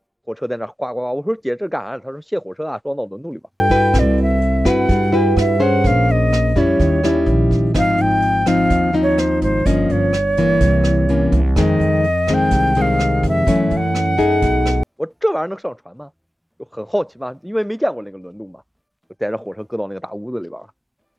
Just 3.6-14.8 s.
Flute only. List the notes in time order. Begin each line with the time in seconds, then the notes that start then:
Already playing: G5
3.99 D5
4.22 E5
4.69 F#5
5.15 G5
5.39 E5
5.62 F#5
5.87 F5
6.11 D#5
6.59 C#5
7.78 F5
8.01 G5
8.48 F5
9.03 C#5
9.19 C5
9.43 C5
9.66 D#5
9.92 C#5
11.59 D#5
12.34 G5
12.81 F5
13.29 E5
13.77 F#5